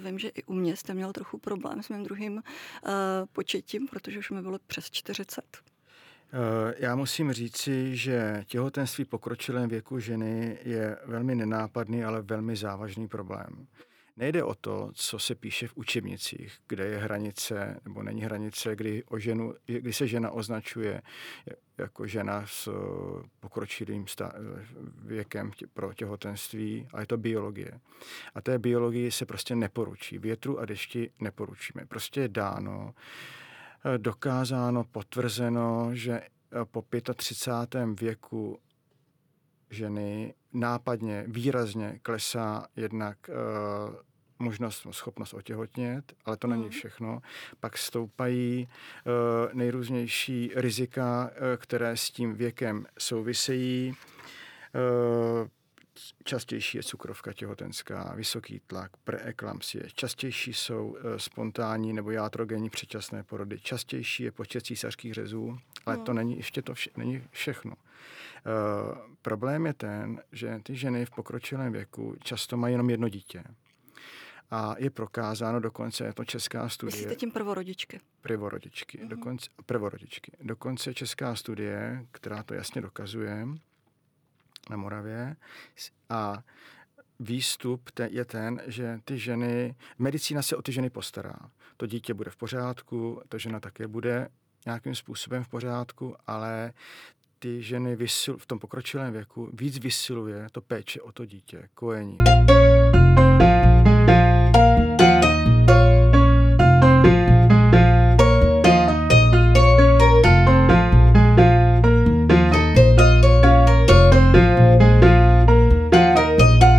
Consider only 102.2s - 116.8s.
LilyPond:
<<
  \new Staff \with { instrumentName = "Cuban tres" } { \time 4/4 \key bes \minor \tempo 4 = 132 f''8 des''4 r2 r8 | r4 f''4 ges''8 ees''4 des''8~ | des''4. r2 r8 | r4 des''4 ees''4 ees''4 |
des''4 bes'8 a'2 r8 | r2 r8 a'8 c''8 ees''8 | des''8 f'8 bes'8 des''8 c''4. r8 | r2 ges''8 bes'8 ees''8 ges''8 | }
  \new Staff \with { instrumentName = "Grand piano" } { \time 4/4 \key bes \minor <f' f'' f'''>8 <des' des'' des'''>4 <f' f'' f'''>8 <c' c'' c'''>8 <f f' f''>4 <aes aes' aes''>8 | <f f' f''>4 <bes bes' bes''>4 <f f' f''>8 <ees' ees'' ees'''>4 <f' f'' f'''>8~ | <f' f'' f'''>8 <des' des'' des'''>4 <f' f'' f'''>8 <c' c'' c'''>8 <f f' f''>4 <aes aes' aes''>8 | <f f' f''>4 <bes bes' bes''>4 <f f' f''>8 <ees' ees'' ees'''>4 <f' f'' f'''>8~ |
<f' f'' f'''>8 <des' des'' des'''>4 <f' f'' f'''>8 <c' c'' c'''>8 <f f' f''>4 <aes aes' aes''>8 | <f f' f''>4 <bes bes' bes''>4 <f f' f''>8 <ees' ees'' ees'''>4 <f' f'' f'''>8~ | <f' f'' f'''>8 <des' des'' des'''>4 <f' f'' f'''>8 <c' c'' c'''>8 <f f' f''>4 <aes aes' aes''>8 | <f f' f''>4 <bes bes' bes''>4 <f f' f''>8 <ees' ees'' ees'''>4 <f' f'' f'''>8 | }
  \new Staff \with { instrumentName = "Upright bass" } { \clef bass \time 4/4 \key bes \minor bes,,4. f,,4 a,,8 bes,,4~ | bes,,4. ees,4. bes,,4~ | bes,,4. f,,4 a,,8 bes,,4~ | bes,,4. ees,4. bes,,4~ |
bes,,4. f,,4 a,,8 bes,,4~ | bes,,4. ees,4. bes,,4~ | bes,,4. f,,4 a,,8 bes,,4~ | bes,,4. ees,4. bes,,4 | }
>>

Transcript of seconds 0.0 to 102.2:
Vím, že i u mě jste měl trochu problém s mým druhým uh, početím, protože už mi bylo přes 40. Eh, já musím říci, že těhotenství pokročilém věku ženy je velmi nenápadný, ale velmi závažný problém. Nejde o to, co se píše v učebnicích, kde je hranice nebo není hranice, kdy, o ženu, kdy se žena označuje jako žena s eh, pokročilým věkem pro těhotenství, a je to biologie. A té biologii se prostě neporučí. Větru a dešti neporučíme. Prostě je dáno, eh, dokázáno, potvrzeno, že eh, po 35. věku ženy nápadně, výrazně klesá jednak uh, možnost, schopnost otěhotnět, ale to mm. není všechno. Pak stoupají uh, nejrůznější rizika, uh, které s tím věkem souvisejí. Uh, Častější je cukrovka těhotenská, vysoký tlak, preeklampsie. Častější jsou e, spontánní nebo játrogenní předčasné porody. Častější je počet císařských řezů, ale to hmm. není ještě to vše, není všechno. E, problém je ten, že ty ženy v pokročilém věku často mají jenom jedno dítě. A je prokázáno dokonce, je to česká studie. Myslíte tím prvorodičky? Prvorodičky, mm-hmm. dokonce, prvorodičky. Dokonce česká studie, která to jasně dokazuje, na Moravě a výstup je ten, že ty ženy, medicína se o ty ženy postará. To dítě bude v pořádku, ta žena také bude nějakým způsobem v pořádku, ale ty ženy vysil, v tom pokročilém věku víc vysiluje to péče o to dítě, kojení,